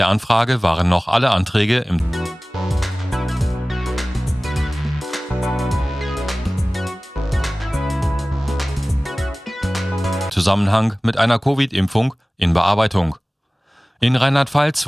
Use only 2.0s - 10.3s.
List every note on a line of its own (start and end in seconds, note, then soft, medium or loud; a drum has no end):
2.00 2.23 E2 loud
2.13 2.24 D4 medium
2.13 2.31 F#4 loud
2.13 2.24 F#4 medium
2.13 2.24 A4 medium
2.13 2.24 B4 medium
2.13 closed hi-hat medium
2.25 closed hi-hat medium
2.42 closed hi-hat soft
2.54 3.10 F#2 loud
2.54 2.68 D4 medium
2.54 2.68 F#4 medium
2.54 2.68 A4 medium
2.54 2.68 B4 medium
2.71 2.82 D4 medium
2.71 2.82 F#4 medium
2.71 2.82 A4 medium
2.71 2.82 B4 medium
2.71 kick loud
2.71 closed hi-hat soft
2.77 closed hi-hat soft
2.83 clap loud
2.83 closed hi-hat medium
2.91 closed hi-hat soft
3.00 clap soft
3.12 3.68 B1 medium
3.12 3.26 D4 loud
3.12 3.23 E4 medium
3.12 3.26 F#4 medium
3.12 3.26 A4 loud
3.12 3.26 B4 loud
3.12 shaker medium
3.28 3.36 E4 medium
3.28 closed hi-hat soft
3.31 closed hi-hat soft
3.37 closed hi-hat soft
3.41 3.62 D4 medium
3.41 3.62 F#4 medium
3.41 3.62 A4 medium
3.41 3.62 B4 loud
3.41 kick loud
3.41 closed hi-hat medium
3.50 closed hi-hat soft
3.70 4.12 B1 loud
3.70 3.91 F#4 medium
3.86 3.97 D4 medium
3.86 3.97 F#4 medium
3.86 3.97 A4 medium
3.86 3.97 B4 medium
3.86 closed hi-hat soft
3.98 clap loud
3.98 closed hi-hat medium
4.15 4.41 B1 loud
4.15 snare medium
4.15 closed hi-hat soft
4.27 kick loud
4.27 shaker medium
4.44 4.99 D2 loud
4.44 4.54 D4 medium
4.44 4.54 F#4 medium
4.44 4.54 A4 medium
4.44 4.54 B4 loud
4.44 4.52 B4 medium
4.44 closed hi-hat medium
4.56 4.71 D4 medium
4.56 4.71 F#4 medium
4.56 4.71 A4 medium
4.56 4.67 B4 medium
4.56 4.71 D5 loud
4.56 kick medium
4.56 closed hi-hat medium
4.72 closed hi-hat soft
4.85 snare soft
5.01 5.26 D4 medium
5.01 5.26 F#4 medium
5.01 5.26 A4 medium
5.01 5.26 B4 medium
5.01 clap soft
5.01 closed hi-hat soft
5.04 clap soft
5.04 closed hi-hat soft
5.08 clap soft
5.08 closed hi-hat soft
5.11 clap loud
5.11 closed hi-hat soft
5.14 closed hi-hat medium
5.18 closed hi-hat soft
5.22 closed hi-hat soft
5.26 closed hi-hat soft
5.30 5.70 B1 medium
5.30 5.41 D4 medium
5.30 5.41 F#4 medium
5.30 5.41 A4 medium
5.30 5.41 B4 loud
5.43 5.57 D4 loud
5.43 5.57 F#4 medium
5.43 5.57 A4 medium
5.43 5.57 B4 loud
5.43 shaker medium
5.59 5.70 D4 medium
5.59 5.70 F#4 medium
5.59 5.70 A4 medium
5.59 5.70 B4 loud
5.59 closed hi-hat medium
5.71 6.14 C#2 loud
5.71 6.13 C#4 loud
5.71 6.13 E4 medium
5.71 6.13 G#4 medium
5.71 6.13 B4 loud
5.71 kick loud
5.71 closed hi-hat medium
6.01 6.21 G#4 loud
6.17 6.43 B1 medium
6.17 6.28 C#4 medium
6.17 6.28 E4 medium
6.17 6.28 G#4 medium
6.17 6.28 B4 medium
6.17 closed hi-hat soft
6.29 clap loud
6.29 closed hi-hat medium
6.45 6.85 F#2 loud
6.45 snare medium
6.45 closed hi-hat soft
6.58 kick loud
6.58 shaker medium
6.74 6.85 C#4 medium
6.74 6.85 E4 medium
6.74 6.93 F#4 loud
6.74 6.85 G#4 medium
6.74 6.85 B4 loud
6.74 closed hi-hat medium
6.87 closed hi-hat medium
7.03 closed hi-hat soft
7.16 7.71 G#1 loud
7.16 7.30 C#4 medium
7.16 7.30 E4 medium
7.16 7.30 G#4 medium
7.16 7.30 B4 medium
7.32 7.43 C#4 medium
7.32 7.43 E4 medium
7.32 7.51 F#4 medium
7.32 7.43 G#4 medium
7.32 7.43 B4 medium
7.32 kick loud
7.32 closed hi-hat medium
7.44 clap loud
7.44 closed hi-hat medium
7.61 8.41 E4 loud
7.61 clap soft
7.73 8.29 C#2 medium
7.73 7.88 C#4 loud
7.73 7.88 E4 loud
7.73 7.88 G#4 loud
7.73 7.88 B4 loud
7.73 shaker medium
7.90 closed hi-hat medium
8.02 8.24 C#4 medium
8.02 8.24 E4 medium
8.02 8.24 G#4 medium
8.02 8.24 B4 loud
8.02 kick loud
8.02 closed hi-hat medium
8.19 closed hi-hat soft
8.31 8.74 C#2 loud
8.48 8.58 C#4 medium
8.48 8.58 E4 medium
8.48 8.58 G#4 medium
8.48 8.58 B4 medium
8.48 snare soft
8.48 closed hi-hat medium
8.60 clap loud
8.60 closed hi-hat soft
8.68 closed hi-hat soft
8.76 9.03 C#2 loud
8.76 closed hi-hat soft
8.83 closed hi-hat medium
8.89 kick loud
8.89 shaker medium
9.05 9.16 C#4 medium
9.05 9.16 E4 medium
9.05 9.13 F#4 medium
9.05 9.16 G#4 medium
9.05 9.16 B4 loud
9.05 closed hi-hat medium
9.17 9.32 C#4 medium
9.17 9.32 E4 medium
9.17 9.28 F#4 medium
9.17 9.32 G#4 medium
9.17 9.32 E5 loud
9.17 kick medium
9.17 closed hi-hat medium
9.34 closed hi-hat soft
9.46 9.91 B4 loud
9.46 snare soft
9.63 10.02 F#2 loud
9.63 9.88 C#4 medium
9.63 9.88 E4 medium
9.63 9.88 G#4 medium
9.63 9.88 B4 medium
9.63 clap soft
9.63 closed hi-hat medium
9.75 clap loud
9.75 closed hi-hat medium
9.92 10.02 C#4 medium
9.92 10.02 E4 medium
9.92 10.02 G#4 medium
9.92 10.02 B4 loud
9.98 closed hi-hat soft
10.04 10.30 F#2 loud
10.04 10.18 C#4 loud
10.04 10.18 E4 medium
10.04 10.18 G#4 medium
10.04 10.18 B4 loud
10.04 closed hi-hat medium
10.13 closed hi-hat medium
10.21 10.30 C#4 medium
10.21 10.30 E4 medium
10.21 10.30 G#4 medium
10.21 10.30 B4 loud
10.21 closed hi-hat medium